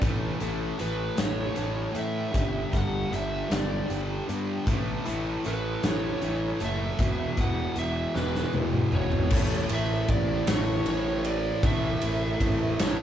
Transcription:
0.01 0.31 A1 medium
0.01 0.38 A2 medium
0.01 0.38 E3 medium
0.01 0.38 A3 loud
0.01 kick loud
0.01 closed hi-hat medium
0.39 0.70 A1 medium
0.39 0.77 A2 medium
0.39 0.77 E3 medium
0.39 0.77 A3 medium
0.39 2.35 A4 medium
0.39 closed hi-hat medium
0.78 1.09 A1 medium
0.78 1.15 A2 medium
0.78 1.16 E3 medium
0.78 1.15 A3 medium
0.78 1.55 C#4 medium
0.78 1.18 B4 loud
0.78 closed hi-hat medium
1.16 1.48 A1 medium
1.16 1.53 A2 medium
1.16 1.54 E3 medium
1.16 1.54 A3 medium
1.16 1.94 A3 medium
1.16 1.95 C#5 loud
1.16 snare loud
1.16 closed hi-hat medium
1.54 1.86 A1 medium
1.54 1.91 A2 medium
1.54 1.92 E3 medium
1.54 1.93 A3 medium
1.54 2.35 C#4 medium
1.54 closed hi-hat medium
1.93 2.31 A2 medium
1.93 2.25 A2 medium
1.93 2.32 E3 medium
1.93 2.32 A3 medium
1.93 2.35 A3 medium
1.93 closed hi-hat medium
1.99 2.73 E5 medium
2.32 2.64 G1 medium
2.32 2.71 G2 medium
2.32 4.28 G2 medium
2.32 2.72 D3 loud
2.32 2.71 G3 loud
2.32 kick loud
2.32 closed hi-hat medium
2.72 3.03 G1 medium
2.72 3.09 G2 medium
2.72 3.10 D3 medium
2.72 3.10 G3 medium
2.72 4.67 G4 medium
2.72 kick medium
2.72 closed hi-hat medium
2.77 3.13 F#5 loud
3.10 3.41 G1 medium
3.10 3.47 G2 medium
3.10 3.48 D3 medium
3.10 3.48 G3 medium
3.10 3.87 D4 medium
3.10 closed hi-hat medium
3.15 3.52 E5 medium
3.49 3.80 G1 loud
3.49 3.87 G2 medium
3.49 3.87 D3 medium
3.49 3.88 G3 medium
3.49 4.26 B3 medium
3.49 snare loud
3.49 closed hi-hat medium
3.54 3.90 D5 loud
3.88 4.19 G1 medium
3.88 4.26 G2 medium
3.88 4.27 D3 medium
3.88 4.26 G3 loud
3.88 4.67 D4 medium
3.88 closed hi-hat medium
4.27 4.65 G2 medium
4.27 4.58 G2 medium
4.27 4.65 D3 medium
4.27 4.65 G3 medium
4.27 4.67 B3 medium
4.27 closed hi-hat medium
4.65 4.96 A1 medium
4.65 5.04 A2 loud
4.65 6.61 A2 medium
4.65 5.06 E3 loud
4.65 5.05 A3 loud
4.65 kick loud
4.65 closed hi-hat medium
5.05 5.36 A1 medium
5.05 5.44 A2 medium
5.05 5.45 E3 medium
5.05 5.45 A3 loud
5.05 7.37 E4 medium
5.05 closed hi-hat medium
5.44 5.75 A1 medium
5.44 5.82 A2 medium
5.44 5.84 E3 medium
5.44 5.84 A3 medium
5.44 6.20 C#4 medium
5.44 5.84 B4 loud
5.44 closed hi-hat medium
5.82 6.12 A1 medium
5.82 6.21 A2 medium
5.82 6.23 E3 medium
5.82 6.59 A3 medium
5.82 6.22 A3 medium
5.82 snare loud
5.82 closed hi-hat medium
5.88 6.61 C#5 loud
6.21 6.52 A1 medium
6.21 6.60 A2 medium
6.21 6.61 E3 medium
6.21 6.60 A3 medium
6.21 7.00 C#4 medium
6.21 closed hi-hat medium
6.60 6.90 F#1 medium
6.60 6.98 A2 medium
6.60 7.00 E3 medium
6.60 7.00 A3 medium
6.60 6.98 A3 loud
6.60 closed hi-hat medium
6.65 7.38 E5 medium
6.99 7.28 E1 loud
6.99 8.93 E2 medium
6.99 7.36 E2 medium
6.99 7.37 B2 loud
6.99 7.37 E3 loud
6.99 kick loud
6.99 closed hi-hat medium
7.37 7.67 E1 medium
7.37 7.75 E2 medium
7.37 7.75 B2 medium
7.37 7.76 E3 medium
7.37 9.32 E4 medium
7.37 7.77 F#5 medium
7.37 kick medium
7.37 closed hi-hat medium
7.76 8.05 E1 medium
7.76 8.14 E2 medium
7.76 8.14 B2 medium
7.76 8.15 E3 medium
7.76 8.53 B3 medium
7.76 8.16 E5 medium
7.76 closed hi-hat medium
8.15 8.45 E1 loud
8.15 8.53 E2 medium
8.15 8.53 B2 medium
8.15 8.54 E3 medium
8.15 8.92 G#3 medium
8.15 8.54 B4 loud
8.15 snare medium
8.35 snare medium
8.53 8.83 E1 medium
8.53 8.92 E2 medium
8.53 8.92 B2 medium
8.53 8.93 E3 medium
8.53 9.32 B3 medium
8.53 high tom medium
8.73 mid tom medium
8.92 9.22 G#1 medium
8.92 9.30 E2 medium
8.92 9.30 B2 medium
8.92 9.30 E3 loud
8.92 9.32 G#3 medium
8.92 9.68 C#5 medium
8.92 mid tom medium
9.12 floor tom medium
9.30 9.64 A1 loud
9.30 11.61 A2 loud
9.30 11.64 E3 loud
9.30 11.65 A3 loud
9.30 kick loud
9.30 crash loud
9.69 10.02 A1 medium
9.69 ride medium
9.74 10.10 E5 medium
10.08 10.41 A1 medium
10.08 10.46 D5 medium
10.08 kick medium
10.08 ride medium
10.47 10.80 A1 medium
10.47 10.88 C#5 medium
10.47 snare loud
10.47 ride loud
10.86 11.50 A1 medium
10.86 11.24 C#5 medium
10.86 ride medium
11.25 11.66 D5 medium
11.25 ride medium
11.63 11.95 A1 loud
11.63 13.02 A2 medium
11.63 13.02 E3 loud
11.63 13.02 A3 loud
11.63 12.80 E5 loud
11.63 kick loud
11.63 ride loud
12.01 12.34 A1 medium
12.01 ride medium
12.40 12.73 A1 medium
12.40 kick medium
12.40 ride medium
12.79 13.02 A1 loud
12.79 13.02 C#5 medium
12.79 snare loud
12.79 ride loud

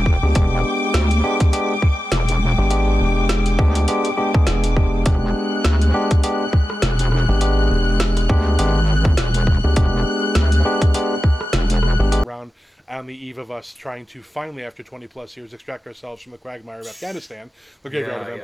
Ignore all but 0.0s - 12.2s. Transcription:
0.00 0.20 E1 loud
0.00 12.24 G#3 medium
0.00 5.02 G5 medium
0.00 5.06 D6 medium
0.06 kick medium
0.23 0.33 D2 medium
0.23 0.33 G#3 medium
0.23 0.33 B3 medium
0.23 0.33 D4 medium
0.23 0.33 G4 medium
0.35 0.63 E1 medium
0.35 1.21 G#3 medium
0.35 1.21 B3 medium
0.35 1.21 D4 medium
0.35 1.21 G4 medium
0.35 kick loud
0.35 closed hi-hat medium
0.94 1.21 D2 loud
0.94 snare loud
0.94 closed hi-hat medium
1.11 closed hi-hat soft
1.24 1.50 G#3 loud
1.24 1.50 B3 medium
1.24 1.50 D4 medium
1.24 1.50 G4 loud
1.40 kick loud
1.40 closed hi-hat medium
1.53 1.73 G#3 medium
1.53 1.73 B3 medium
1.53 1.73 D4 medium
1.53 1.73 G4 loud
1.53 closed hi-hat medium
1.82 kick medium
2.12 2.55 E1 medium
2.12 snare loud
2.12 closed hi-hat medium
2.29 closed hi-hat medium
2.58 2.98 G#1 medium
2.58 2.68 G#3 medium
2.58 2.68 B3 medium
2.58 2.68 D4 medium
2.58 2.68 G4 medium
2.70 3.56 G#3 medium
2.70 3.56 B3 medium
2.70 3.56 D4 medium
2.70 3.56 G4 medium
2.70 closed hi-hat medium
3.00 3.57 E1 loud
3.29 snare loud
3.29 closed hi-hat medium
3.46 closed hi-hat soft
3.59 3.86 D2 loud
3.59 3.85 G#3 loud
3.59 3.85 B3 medium
3.59 3.85 D4 medium
3.59 3.85 G4 loud
3.59 kick loud
3.75 closed hi-hat medium
3.88 4.08 G#3 medium
3.88 4.08 B3 medium
3.88 4.08 D4 medium
3.88 4.08 G4 loud
3.88 closed hi-hat medium
4.05 closed hi-hat soft
4.17 4.31 G#3 medium
4.17 4.31 B3 medium
4.17 4.31 D4 medium
4.17 4.31 G4 loud
4.34 4.74 G#3 medium
4.34 4.74 B3 medium
4.34 4.74 D4 medium
4.34 4.74 G#4 medium
4.34 kick loud
4.47 5.04 E1 medium
4.47 snare loud
4.47 closed hi-hat medium
4.64 closed hi-hat soft
4.76 5.03 G#3 medium
4.76 5.03 B3 medium
4.76 5.03 D4 medium
4.76 5.03 G4 medium
4.76 kick medium
5.06 5.33 E1 medium
5.06 5.91 G#3 medium
5.06 5.91 B3 medium
5.06 5.91 D4 medium
5.06 5.91 G4 medium
5.06 12.24 F#6 medium
5.06 kick loud
5.06 closed hi-hat medium
5.65 5.92 D2 medium
5.65 snare loud
5.65 closed hi-hat medium
5.82 closed hi-hat soft
5.94 6.21 G#3 loud
5.94 6.21 B3 medium
5.94 6.21 D4 medium
5.94 6.21 G4 loud
6.11 kick loud
6.11 closed hi-hat soft
6.23 6.44 G#3 medium
6.23 6.44 B3 medium
6.23 6.44 D4 medium
6.23 6.44 G4 loud
6.23 closed hi-hat medium
6.53 kick medium
6.70 cross-stick soft
6.82 7.26 E1 loud
6.82 snare loud
6.82 closed hi-hat medium
6.99 closed hi-hat medium
7.12 cross-stick medium
7.28 7.69 G#1 medium
7.28 7.39 G#3 medium
7.28 7.39 B3 medium
7.28 7.39 D4 medium
7.28 7.39 G4 medium
7.41 8.27 G#3 medium
7.41 8.27 B3 medium
7.41 8.27 D4 medium
7.41 8.27 G4 medium
7.41 closed hi-hat medium
7.70 8.27 E1 loud
8.00 snare loud
8.00 closed hi-hat medium
8.17 cross-stick soft
8.17 closed hi-hat soft
8.29 8.57 D2 medium
8.29 8.56 G#3 loud
8.29 8.56 B3 medium
8.29 8.56 D4 medium
8.29 8.56 G4 loud
8.29 kick loud
8.59 9.16 G#1 medium
8.59 8.79 G#3 medium
8.59 8.79 B3 medium
8.59 8.79 D4 medium
8.59 8.79 G4 loud
8.59 closed hi-hat medium
9.05 kick loud
9.17 9.61 E1 loud
9.17 snare loud
9.17 closed hi-hat medium
9.34 closed hi-hat soft
9.47 kick medium
9.64 9.75 D2 loud
9.64 9.74 G#3 medium
9.64 9.74 B3 medium
9.64 9.74 D4 medium
9.64 9.74 G4 medium
9.76 10.04 E1 medium
9.76 10.62 G#3 medium
9.76 10.62 B3 medium
9.76 10.62 D4 medium
9.76 10.62 G4 medium
9.76 kick loud
9.76 closed hi-hat medium
10.35 10.63 D2 loud
10.35 snare loud
10.35 closed hi-hat medium
10.52 closed hi-hat soft
10.65 10.91 G#3 medium
10.65 10.91 B3 medium
10.65 10.91 D4 medium
10.65 10.91 G4 loud
10.82 kick loud
10.82 closed hi-hat medium
10.94 11.14 G#3 medium
10.94 11.14 B3 medium
10.94 11.14 D4 medium
10.94 11.14 G4 loud
10.94 closed hi-hat medium
11.24 kick medium
11.41 cross-stick medium
11.53 11.97 E1 medium
11.53 snare loud
11.53 closed hi-hat medium
11.70 closed hi-hat medium
11.83 cross-stick medium
11.99 12.24 G#1 loud
11.99 12.09 G#3 medium
11.99 12.09 B3 medium
11.99 12.09 D4 medium
11.99 12.09 G4 medium
12.12 12.24 G#3 medium
12.12 12.24 B3 medium
12.12 12.24 D4 medium
12.12 12.24 G4 medium
12.12 closed hi-hat medium

